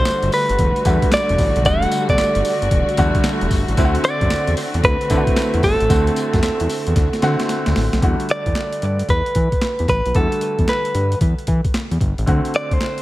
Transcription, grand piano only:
0.00 0.34 D3 medium
0.00 0.34 G3 medium
0.00 0.34 A3 medium
0.00 0.35 F#4 medium
0.85 1.48 D3 medium
0.85 1.49 G3 medium
0.85 1.49 A3 medium
0.85 1.49 F#4 medium
1.65 2.47 D3 medium
1.65 2.47 G3 medium
1.65 2.47 A3 medium
1.65 2.47 F#4 medium
2.98 3.61 D3 loud
2.98 3.61 G3 medium
2.98 3.61 A3 medium
2.98 3.62 F#4 loud
3.77 4.59 D3 loud
3.77 4.59 A3 medium
3.77 4.60 C4 medium
3.77 3.86 E4 medium
3.85 4.63 F#4 loud
5.10 5.73 D3 medium
5.10 5.73 A3 medium
5.10 5.73 C4 medium
5.10 5.19 E4 medium
5.17 5.77 F#4 medium
5.89 6.71 D3 medium
5.89 6.71 A3 medium
5.89 6.72 C4 medium
5.89 6.72 F#4 medium
7.22 7.85 D3 loud
7.22 7.86 A3 medium
7.22 7.86 C4 medium
7.22 7.86 F#4 loud
8.01 10.10 D3 medium
8.01 10.11 G3 medium
8.01 10.11 A3 medium
8.01 10.11 F#4 medium
10.14 12.23 D3 medium
10.14 12.23 G3 medium
10.14 12.23 A3 medium
10.14 12.24 F#4 medium
12.26 13.01 D3 medium
12.26 13.01 A3 medium
12.26 13.01 C4 medium
12.26 13.01 F#4 medium

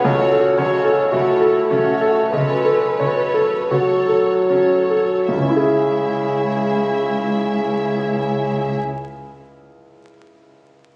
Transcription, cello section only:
0.05 0.13 C#3 soft
0.58 0.66 C#3 soft
1.13 1.21 C#3 soft
1.71 1.79 C#3 soft
2.33 2.41 C#3 soft
2.99 3.07 C#3 soft
3.70 3.78 C#3 soft
4.50 4.58 C#3 soft
5.29 8.78 C#2 soft

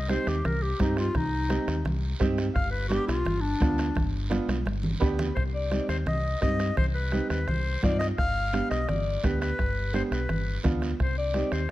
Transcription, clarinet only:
0.00 0.11 D#5 medium
0.09 0.29 C5 medium
0.28 0.47 G4 medium
0.45 0.64 A#4 medium
0.62 0.79 G4 medium
0.81 0.97 D#4 medium
0.98 1.18 F4 medium
1.16 1.84 D#4 loud
2.55 2.70 F5 loud
2.71 2.88 B4 medium
2.88 3.06 G4 loud
3.07 3.42 F4 medium
3.41 4.10 D4 loud
5.35 5.43 C5 medium
5.54 5.87 D5 medium
5.89 5.97 C5 medium
6.08 6.40 D#5 medium
6.42 6.75 D#5 medium
6.78 6.85 C5 medium
6.94 7.27 B4 medium
7.30 7.50 B4 medium
7.48 7.83 C5 medium
7.84 7.99 D5 medium
7.99 8.07 D#5 loud
8.18 8.67 F5 loud
8.70 8.90 D#5 medium
8.88 9.26 D5 medium
9.24 9.41 B4 medium
9.41 9.90 B4 medium
9.95 10.03 C5 medium
10.12 10.61 B4 medium
11.02 11.17 C5 medium
11.18 11.54 D5 medium
11.53 11.71 C5 medium

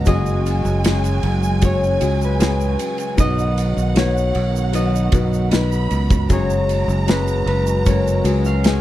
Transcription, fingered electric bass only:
0.07 0.61 F#1 loud
0.65 1.20 F#1 loud
1.23 1.97 F#1 medium
2.02 2.76 C#2 medium
3.18 3.73 B1 loud
3.77 4.31 B1 medium
4.36 5.09 B1 medium
5.12 5.87 B1 medium
5.91 6.28 C#2 medium
6.30 6.85 F#1 loud
6.88 7.43 F#1 loud
7.46 8.20 F#1 medium
8.24 8.81 C#2 medium

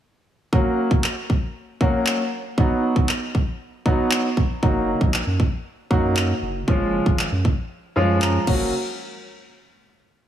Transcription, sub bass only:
4.63 4.94 F#1 medium
5.01 5.22 A#1 medium
5.27 5.48 F#2 medium
5.91 6.33 F#2 medium
6.42 6.63 F#1 loud
6.68 7.00 F#1 loud
7.06 7.27 G#1 medium
7.32 7.53 F#2 medium
7.96 8.38 F#2 medium
8.47 8.71 F#1 loud

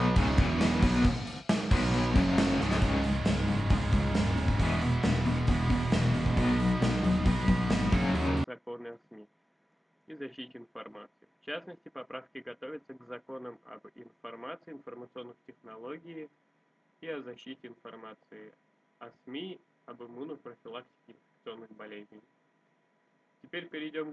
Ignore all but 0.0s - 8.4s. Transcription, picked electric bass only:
0.00 0.13 B1 loud
0.16 0.37 C#1 loud
0.38 0.79 E1 medium
0.82 1.03 B1 medium
1.71 2.12 B1 loud
2.16 2.57 F#1 medium
2.61 2.81 C#1 medium
2.82 3.19 C#1 medium
3.27 3.45 C#1 medium
3.49 3.67 F#1 medium
3.71 3.89 C#1 medium
3.93 4.11 C#2 medium
4.16 4.53 D#1 medium
4.60 4.97 E1 medium
5.04 5.41 E1 medium
5.48 5.86 E1 medium
5.92 6.30 E1 medium
6.37 6.75 B1 medium
6.81 7.00 B1 medium
7.03 7.22 D#1 medium
7.25 7.44 B1 medium
7.49 7.67 B1 medium
7.69 7.88 G#1 medium
7.93 8.11 F#1 medium
8.14 8.44 D#2 medium

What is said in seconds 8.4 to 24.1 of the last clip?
законы о СМИ и защите информации. В частности, поправки готовятся к законам об информации, информационных технологиях, и о защите информации, о СМИ, об иммунопрофилактике инфекционных болезней. Теперь перейдем